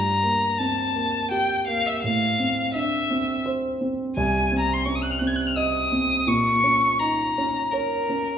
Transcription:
0.00 2.00 G2 soft
0.00 0.59 A#5 medium
0.23 0.81 A#3 soft
0.58 0.96 C4 soft
0.58 1.30 A5 medium
0.96 1.54 A#3 soft
1.31 1.90 G4 soft
1.31 1.67 G5 medium
1.67 2.04 A#3 soft
1.67 1.88 F5 medium
1.86 2.02 E5 medium
2.03 4.12 A2 medium
2.03 2.73 F5 medium
2.40 2.96 C4 soft
2.74 3.11 D4 soft
2.74 3.44 E5 medium
3.11 3.67 C4 soft
3.46 4.02 C5 soft
3.81 4.16 C4 soft
4.16 6.24 C2 medium
4.16 4.55 G#5 medium
4.52 5.08 C4 soft
4.59 4.75 A#5 medium
4.73 4.87 C6 medium
4.85 5.21 C#4 soft
4.85 4.97 C#6 medium
4.96 5.04 D#6 medium
5.03 5.12 F#6 medium
5.11 5.20 F6 medium
5.19 5.78 C4 soft
5.19 5.29 F#6 medium
5.27 5.38 G#6 medium
5.36 5.49 F#6 medium
5.47 5.58 F6 medium
5.57 6.13 D#5 medium
5.57 6.29 D#6 medium
5.92 6.28 C4 soft
6.27 8.38 A#2 medium
6.27 7.01 C#6 medium
6.64 7.22 C#4 soft
6.99 7.36 D#4 soft
6.99 7.73 A#5 medium
7.38 7.95 C#4 soft
7.72 8.38 A#4 medium
7.72 8.30 C#5 soft
8.09 8.38 C#4 soft

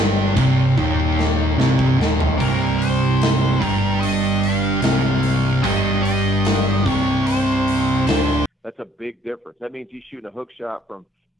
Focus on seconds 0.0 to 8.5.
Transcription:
0.00 0.33 G1 loud
0.00 0.36 G2 loud
0.00 0.36 G3 loud
0.36 0.74 C1 medium
0.36 0.76 C2 loud
0.36 0.76 C3 medium
0.36 kick loud
0.36 ride medium
0.77 1.55 D#1 medium
0.77 1.57 D#2 medium
0.77 1.58 D#3 loud
0.77 kick medium
1.19 snare medium
1.57 1.96 C1 medium
1.57 1.97 C2 medium
1.57 1.98 C3 loud
1.57 snare medium
1.79 kick medium
1.97 2.36 D#1 loud
1.97 2.37 D#2 medium
1.97 2.38 D#3 loud
2.01 snare loud
2.20 floor tom loud
2.37 3.58 C1 medium
2.37 3.59 C2 medium
2.37 3.60 C3 loud
2.37 2.76 A#4 loud
2.37 kick medium
2.37 open hi-hat medium
2.78 3.65 C5 loud
2.78 open hi-hat medium
3.22 snare loud
3.22 open hi-hat medium
3.60 4.80 G1 medium
3.60 4.81 G2 medium
3.60 4.82 G3 loud
3.60 kick loud
3.60 open hi-hat medium
3.65 4.00 A#4 loud
4.00 4.39 D#5 loud
4.00 open hi-hat medium
4.40 5.67 F5 loud
4.40 open hi-hat medium
4.82 5.60 C1 medium
4.82 5.62 C2 medium
4.82 5.63 C3 loud
4.82 snare loud
4.82 open hi-hat medium
5.23 open hi-hat medium
5.63 6.82 G1 loud
5.63 6.84 G2 loud
5.63 6.84 G3 loud
5.63 6.02 D#5 loud
5.63 kick loud
5.63 open hi-hat medium
6.03 6.90 D#5 loud
6.03 open hi-hat medium
6.45 snare loud
6.45 open hi-hat medium
6.84 8.04 C1 medium
6.84 8.06 C2 medium
6.84 8.06 C3 loud
6.84 kick loud
6.84 open hi-hat medium
6.90 7.30 C#5 loud
7.26 8.04 C5 loud
7.26 open hi-hat medium
7.68 open hi-hat medium
8.07 8.46 D1 medium
8.07 8.46 D2 loud
8.07 8.46 D3 loud
8.07 8.46 C5 medium
8.07 snare loud
8.07 open hi-hat medium

